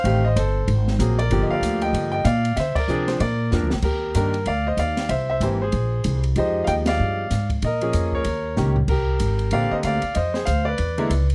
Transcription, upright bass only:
X:1
M:4/4
L:1/8
Q:"Swing" 1/4=190
K:Bbmix
V:1 name="Upright bass" clef=bass
=A,,,2 G,,,2 _A,,,2 B,,,2 | G,,, z D,,2 G,,2 B,,2 | D, z C,2 B,,2 (3F,, D,, B,,, | [K:Eb] E,,2 G,,2 D,,2 E,,2 |
C,,2 A,,,2 B,,,2 C,,2 | F,,2 E,,2 G,,2 A,,2 | B,,2 F,,2 E,,2 _D,,2 | C,,2 A,,,2 B,,, z D,, z |
F,,2 D,,2 =E,,2 _D,,2 |]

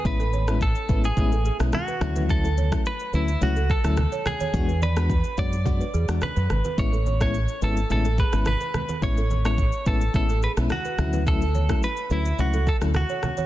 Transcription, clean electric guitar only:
X:1
M:4/4
L:1/16
Q:1/4=107
K:A
V:1 name="Clean electric guitar"
B4 A3 G4 z F4 | A4 B2 E2 F2 A4 G2- | G2 B4 d6 B4 | c3 c3 A2 A2 B2 B4 |
c3 c3 A2 A2 B2 F4 | A4 B2 E2 F2 A2 F4 |]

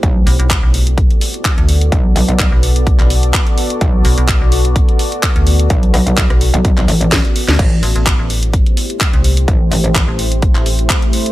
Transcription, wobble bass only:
X:1
M:4/4
L:1/16
Q:"Swing 16ths" 1/4=127
K:Bphr
V:1 name="Wobble bass" clef=bass
B,,,2 z12 z2 | B,,,2 B,,,3 z8 z3 | B,,,2 z12 z2 | B,,,2 B,,,3 z2 B,,,3 A,,,3 z3 |
A,,,2 z12 z2 | A,,,2 A,,,3 z8 z3 |]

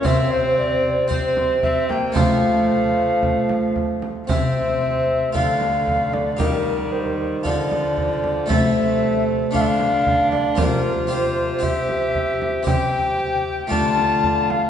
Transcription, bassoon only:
X:1
M:4/4
L:1/8
Q:1/4=114
K:Cmix
V:1 name="Bassoon" clef=bass
C,8 | F,6- F, z | C,4 D,4 | _E,4 D,4 |
C,4 D,4 | C,8- | C,3 z D,4 |]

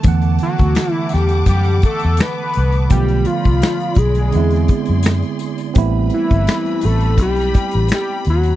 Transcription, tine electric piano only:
X:1
M:4/4
L:1/8
Q:"Swing 16ths" 1/4=84
K:Em
V:1 name="Tine electric piano"
[D,E,A,B,f]8 | [D,=F,A,B,=F]4 [D,^G,B,CE]4 | [G,A,B,CE]8 |]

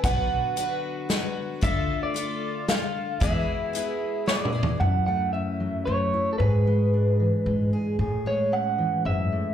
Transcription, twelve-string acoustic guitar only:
X:1
M:3/4
L:1/8
Q:1/4=113
K:Emix
V:1 name="Twelve-string acoustic guitar"
[B,,F,DFB]2 [F,DFB]2 [F,DFB]2 | [D,A,D=FA]2 [A,DFA]2 [A,DFA]2 | [E,G,B,EG]2 [G,B,EG]2 [G,B,EG] [B,EG] | z6 |
z6 | z6 |]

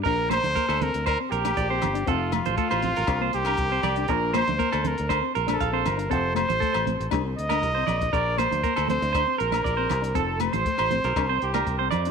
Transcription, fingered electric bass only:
X:1
M:4/4
L:1/16
Q:1/4=119
K:Bb
V:1 name="Fingered electric bass" clef=bass
B,,,3 D,, z D,,2 D,,2 z B,,,2 B,,,2 G,,,2 | F,,,3 A,,, z A,,,2 A,,, C,,2 C,,2 C,,2 C,,2 | B,,,3 D,, z D,,2 D,,2 z B,,,2 B,,,2 G,,,2 | F,,,3 A,,, z A,,,2 A,,, C,,2 D,,2 C,,2 B,,,2 |
B,,,3 D,, z D,,2 D,,2 z B,,,2 B,,,2 C,,2 | F,,,3 A,,, z A,,,2 _C,, =C,,2 C,,2 C,,2 F,,2 |]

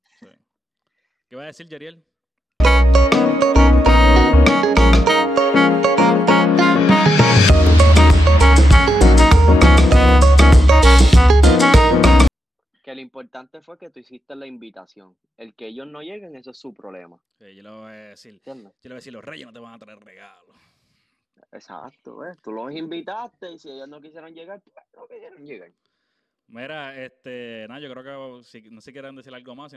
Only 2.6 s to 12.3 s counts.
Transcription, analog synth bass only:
X:1
M:4/4
L:1/16
Q:"Swing 16ths" 1/4=99
K:Dbmix
V:1 name="Analog synth bass" clef=bass
=B,,,4 z2 B,,,2 ^A,,,3 ^C,, z2 _B,,,2 | z16 | E,,6 D,,3 z B,,,2 E,,2 D,,2 | D,,6 C,,2 D,,3 z3 =B,,,2 |]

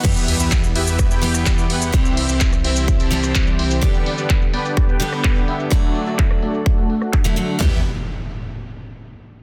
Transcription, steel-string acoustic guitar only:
X:1
M:4/4
L:1/16
Q:1/4=127
K:Em
V:1 name="Steel-string acoustic guitar" clef=bass
[E,G,B,G]8- [E,G,B,G]2 [E,G,B,G]6 | [E,G,CG]8- [E,G,CG]2 [E,G,CG]6 | [D,G,B,G]8- [D,G,B,G]2 [D,G,B,G]6 | [D,F,A,F]8- [D,F,A,F]2 z3 [D,F,A,E] [D,F,A,F]2 |
[E,G,B,G]2 z12 z2 |]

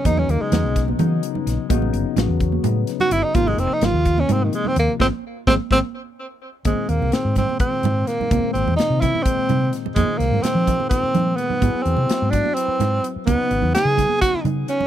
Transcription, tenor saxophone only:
X:1
M:7/8
L:1/16
Q:1/4=127
K:Cphr
V:1 name="Tenor saxophone"
^D _D B, ^G,4 z6 z | z8 z3 ^F =E _E | F A, C E F3 D C E, A, C B,2 | C2 z2 C2 C2 z6 |
A,2 B,2 C2 C2 C4 B,2- | B,2 C2 ^D2 =E2 C4 z2 | A,2 B,2 C4 C4 _C2- | _C2 =C4 =D2 C4 z2 |
_C4 A4 _G2 z2 D2 |]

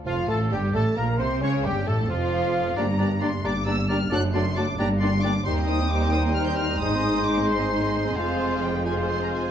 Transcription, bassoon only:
X:1
M:6/8
L:1/8
Q:3/8=89
K:Gdor
V:1 name="Bassoon" clef=bass
F, A, G, A, B, C | ^C G, A, F,3 | G, G, G, G, G, G, | ^F, F, F, G, G, G, |
[K:Cm] G,6 | A,6 | A,3 A,3 |]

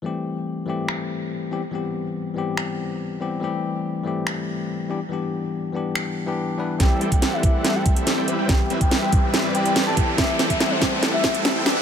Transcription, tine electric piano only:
X:1
M:4/4
L:1/16
Q:1/4=142
K:Ador
V:1 name="Tine electric piano"
[E,G,A,CG]6 [E,G,A,CG]8 [E,G,B,CG] z | [E,G,B,CG]6 [E,G,B,CG]8 [E,G,B,CG] z | [E,G,A,CG]6 [E,G,A,CG]8 [E,G,B,DG] z | [E,G,B,DG]6 [E,G,B,DG]4- [E,G,B,DG] [E,G,B,DG]3 [E,G,B,DB]2 |
[E,G,A,CG]6 [E,G,A,CG]8 [E,G,B,CG] z | [E,G,B,CG]6 [E,G,CGB]8 [E,G,B,CG] z | [E,G,A,CG]6 [E,G,A,CG]8 [E,G,B,DG] z |]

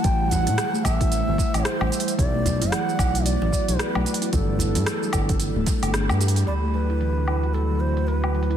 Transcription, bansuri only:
X:1
M:4/4
L:1/8
Q:"Swing 16ths" 1/4=112
K:Dmix
V:1 name="Bansuri"
g f2 e3 c2 | d2 f2 d2 B2 | A6 z2 | d B3 A c B2 |]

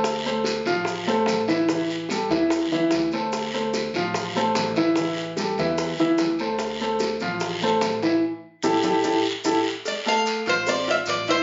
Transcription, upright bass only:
X:1
M:4/4
L:1/8
Q:1/4=147
K:Dm
V:1 name="Upright bass" clef=bass
D,,3 A,,,3 A,,,2- | A,,,3 E,,2 E,, D,,2- | D,,3 A,,,3 A,,,2- | A,,,3 E,,2 E,, D,,2- |
D,,3 A,,,3 A,,,2 | z2 A,,, A,,, A,,, z A,,, z | z3 A,,,3 A,,,2 |]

